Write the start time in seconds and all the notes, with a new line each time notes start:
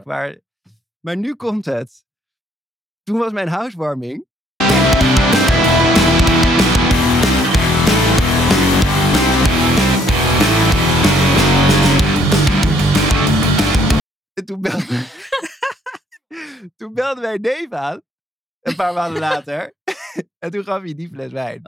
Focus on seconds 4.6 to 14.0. Already playing: C3 E3
4.68 C2 C3 E3 G3 C4 E4 E5, snare, crash
4.84 C3 E3 G3 C4 E4
4.93 kick
5.00 C3 E3 G3 C4 D4 E4 D5, kick, crash
5.16 C3 E3 G3 C4 E4, kick
5.32 G2 C3 E3 G3 C4 E4 C5, snare, crash
5.48 E1 E2 B2 E3 G3 B3 E4 E5, kick
5.63 E1 E2 B2 E3 G3 B3 E4, crash
5.79 E2 B2 E3 G3 B3 E4
5.94 E1 E2 B2 E3 G3 B3 E4, snare, crash
6.10 E2 B2 E3 G3 B3 E4
6.19 kick
6.26 E2 B2 E3 G3 B3 E4, kick, crash
6.43 E2 B2 E3 G3 B3 E4, kick
6.58 B1 E2 B2 E3 G3 B3 E4, snare, crash
6.74 E1 E2 B2 E3 G3 B3 E4, kick
6.90 E1 E2 B2 E3, kick, open hi-hat
7.21 C2 C3 G3 C4, snare, open hi-hat
7.38 muted overdriven electric guitar stroke, muted distorted electric guitar stroke, muted picked electric bass stroke
7.54 E1 E2 B2 E3, kick, open hi-hat
7.86 A1 A2 E3 A3, snare, open hi-hat
8.17 E1 E2 B2 E3, kick, open hi-hat
8.49 F#1 F#2 C#3 F#3, snare, open hi-hat
8.81 G1 G2 D3 G3, kick
9.13 C2 C3 G3 C4, snare, open hi-hat
9.44 E1 E2 B2 E3, kick, open hi-hat
9.77 C2 C3 G3 C4, snare, open hi-hat
9.93 muted overdriven electric guitar stroke, muted picked electric bass stroke, muted distorted electric guitar stroke
10.08 E1 E2 B2 E3, kick, open hi-hat
10.39 A1 A2 E3 A3, snare, open hi-hat
10.71 E1 E2 B2 E3, kick, open hi-hat
11.02 F#1 F#2 C#3 F#3, snare, open hi-hat
11.35 F#1 F#2 C#3 F#3, snare
11.69 snare
11.84 snare
11.99 G1 G2 D3 G3, kick, crash
12.14 E1 G2 D3, crash
12.31 G1 G2 D3, snare, crash
12.46 D2 G2 D3 G3, kick, crash
12.63 E2 G2 D3, kick, crash
12.79 G1 G2 D3, crash
12.95 G1 G2 D3 G3, snare, crash
13.10 F#1 D3 A3 D4, kick, crash
13.27 F#1 D3 A3, crash
13.42 F#1 D3 A3, crash
13.58 F#1 D3 A3 D4, snare, crash
13.74 F#1 D3 A3, kick, crash
13.90 F#1 D3 A3, kick, crash